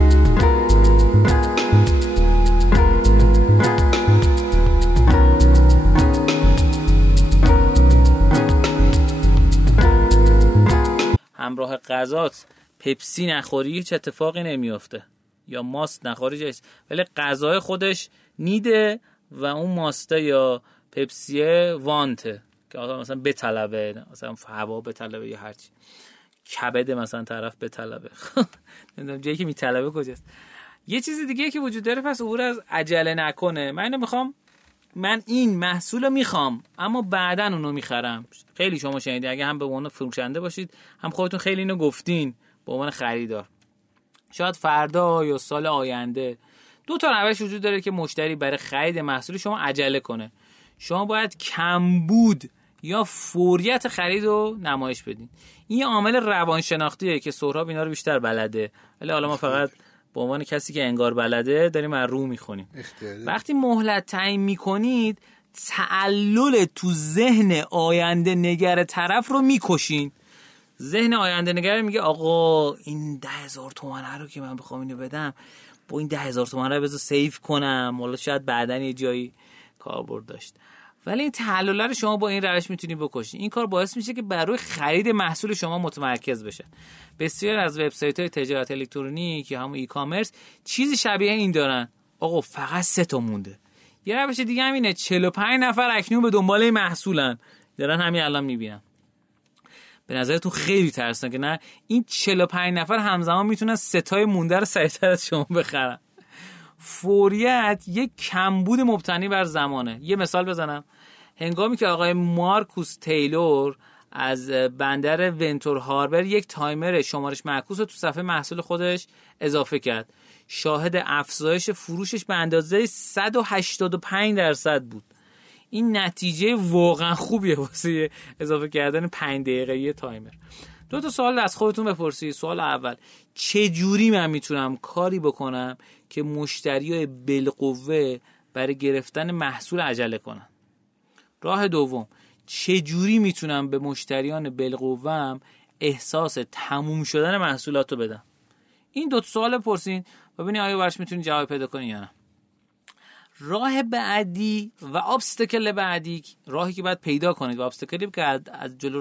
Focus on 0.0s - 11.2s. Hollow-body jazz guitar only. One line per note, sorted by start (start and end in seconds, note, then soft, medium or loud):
0.00 0.35 G#3 medium
0.00 0.36 D#4 medium
0.00 0.37 F#4 medium
0.00 0.38 G#4 medium
0.37 1.23 G#3 medium
0.37 1.24 B3 medium
0.41 1.25 F4 medium
0.41 1.26 A#4 medium
1.25 2.70 G#3 medium
1.25 2.71 B3 medium
1.29 2.72 F4 medium
1.29 2.73 G#4 medium
2.72 3.59 G#3 medium
2.72 3.60 B3 medium
2.72 3.61 F4 medium
2.78 3.62 A#4 medium
3.60 5.05 G#3 medium
3.60 5.06 B3 medium
3.64 5.08 F4 medium
3.64 5.09 G#4 medium
5.07 5.94 D#3 medium
5.07 5.95 B3 medium
5.12 5.96 C#4 medium
5.12 5.97 A#4 medium
5.95 7.41 D#3 medium
5.95 7.42 B3 medium
5.99 7.43 C#4 medium
5.99 7.44 G#4 medium
7.43 8.29 D#3 medium
7.43 8.30 B3 medium
7.43 8.31 C#4 medium
7.49 8.32 A#4 medium
8.31 9.76 D#3 medium
8.31 9.77 B3 medium
8.35 9.78 C#4 medium
8.35 9.79 G#4 medium
9.78 10.65 G#3 medium
9.78 10.66 B3 medium
9.83 10.67 F4 medium
9.83 10.68 A#4 medium
10.66 11.16 G#3 medium
10.66 11.16 B3 medium
10.71 11.16 F4 medium
10.71 11.16 G#4 medium